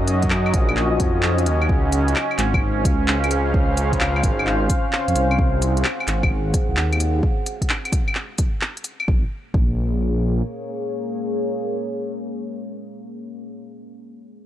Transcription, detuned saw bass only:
Already playing: F#2
0.54 A#1
1.00 F2
1.46 D#2
1.69 C#2
2.38 G#1
2.85 C#2
4.23 G#1
5.08 F2
5.15 C2
6.07 G#1
6.69 C2
6.76 D#2
9.08 A#1
9.54 A#1

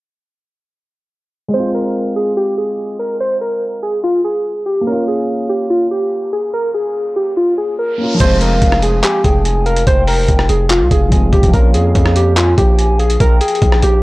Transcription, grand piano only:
1.48 G#3
1.54 C4
1.59 F4
4.81 A#3
4.87 C#4
4.92 F4
7.98 A#3 C#4
8.03 F4
8.14 F3 G#3
8.22 C4 F4
11.09 F3 G#3 C4
11.14 F4
11.48 F3 A#3
11.55 C#4 F4

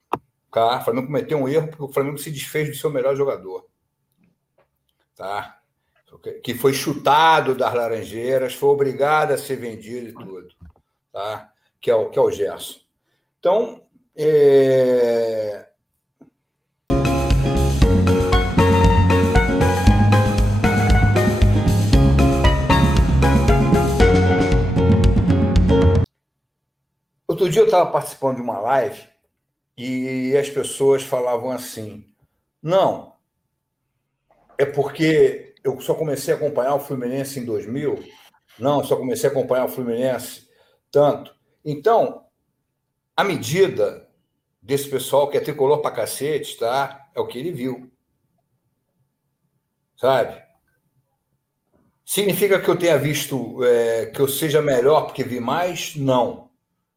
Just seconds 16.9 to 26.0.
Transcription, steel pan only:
18.32 F#5 C#6
18.58 C#5 A#5
18.66 A#5
18.74 A#5
18.81 A#5
18.90 A#5
18.95 A#5
19.10 C#5 A#5
19.35 A#4 F#5
19.61 B4 G#5
19.69 G#5
19.77 G#5
19.84 G#5
19.91 G#5
19.99 G#5
20.13 C5 G#5
20.64 A#4 F#5
20.72 F#5
20.80 F#5
20.87 F#5
20.95 F#5
21.02 F#5
21.15 F#4 D#5
22.44 D#5 B5
22.70 C#5 A#5
23.23 B4 G#5
23.48 G#4 F5
23.74 G#4 F5
24.00 A#4 F#5
24.08 F#5
24.16 F#5
24.22 F#5
24.31 F#5
24.39 F#5

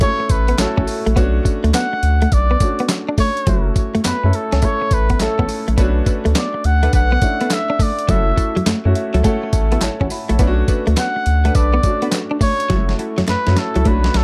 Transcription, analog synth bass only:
0.30 A1
0.59 A1
0.78 A1
1.07 A#1
1.17 B1
1.64 D2
2.03 D2
2.32 B1
3.47 F#1
3.95 F#2
4.06 F#2
4.24 F#2
4.53 C#2
4.91 A1
5.21 A1
5.40 A1
5.69 A#1
5.78 B1
6.26 D2
6.65 D2
6.94 B1
8.09 F#1
8.57 F#2
8.66 F#2
8.86 F#2
9.15 C#2
9.53 A1
9.83 A1
10.01 A1
10.31 A#1
10.39 B1
10.88 D2
11.27 D2
11.56 B1
12.70 F#1
13.19 F#2
13.29 F#2
13.48 F#2
13.76 C#2
13.86 B1
14.15 B1

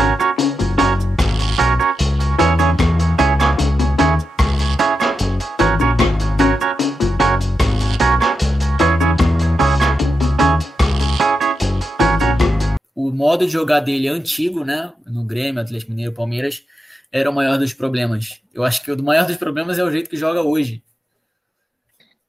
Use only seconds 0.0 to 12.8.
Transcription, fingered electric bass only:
Already playing: G#1
0.60 F#1
0.80 F#1
1.19 G#1
1.60 B1
2.00 C#2
2.41 E2
2.80 E2
3.20 C#2
3.60 C#2
4.00 D#2
4.39 C#2
5.20 F#1
5.60 G#1
5.81 A#1
6.00 G#1
7.02 F#1
7.21 F#1
7.60 G#1
8.01 B1
8.41 C#2
8.81 E2
9.20 E2
9.61 C#2
10.01 C#2
10.42 D#2
10.80 C#2
11.61 F#1
12.01 G#1
12.22 A#1
12.41 G#1

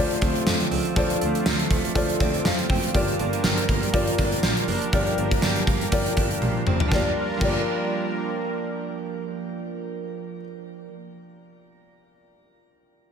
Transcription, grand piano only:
Already playing: F4 A4 C5
0.00 D5
0.96 F4 A4 C5 D5
1.95 F4 A4 C5 D5
2.20 D5
2.45 F5
2.70 G5
2.94 F4 G4 A#4 D5
3.93 F4 G4 A#4 D5
4.93 F4 G4 A#4 D5
5.92 F4 G4 A#4 D5
6.89 F4 G4 A#4
6.94 D5
7.39 F4 G4 A#4
7.44 D5

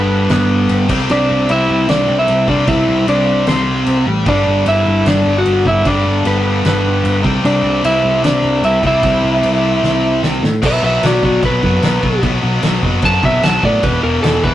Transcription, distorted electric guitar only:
Already playing: G2 D3 G3
0.88 C3 G3 C4
2.48 C3 G3 C4
4.26 G2 D3 G3
5.85 G2 D3 G3
7.23 C3 G3 C4
8.83 C3 G3 C4
10.62 B2 F#3 B3
10.83 B2 F#3 B3
11.02 B2 F#3 B3
11.22 B2 F#3 B3
11.42 B2 F#3 B3
11.63 B2 F#3 B3
11.83 B2 F#3 B3
12.03 B2 F#3 B3
12.22 B2 F#3 B3
12.42 B2 F#3 B3
12.62 B2 F#3 B3
12.84 B2 F#3 B3
13.03 B2 F#3 B3
13.22 B2 F#3 B3
13.43 B2 F#3 B3
13.62 B2 F#3 B3
13.82 E2 B2 E3
14.04 E2 B2 E3
14.24 E2 B2 E3
14.43 E2 B2 E3

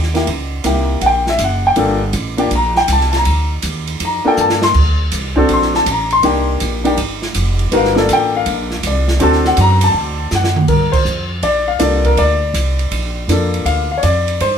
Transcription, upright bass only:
Already playing: D#2
0.27 C#2
0.65 C2
1.01 A#1
1.39 F#1
1.76 G1
2.13 A1
2.51 A#1
2.88 C2
3.26 D2
3.63 D#2
4.00 F2
4.25 muted upright bass stroke
4.38 G2
4.75 D2
5.12 C2
5.49 A#1
5.86 A1
6.24 C2
6.61 A#1
6.97 G1
7.35 F1
7.72 G1
8.09 A1
8.46 A#1
8.83 C2
9.20 D2
9.57 F#2
9.94 D2
10.32 F#2
10.68 G2
10.93 muted upright bass stroke
11.05 F2
11.43 A#1
11.80 C2
12.17 D2
12.54 C2
12.91 A#1
13.28 F2
13.65 D2
14.03 F2
14.40 G2

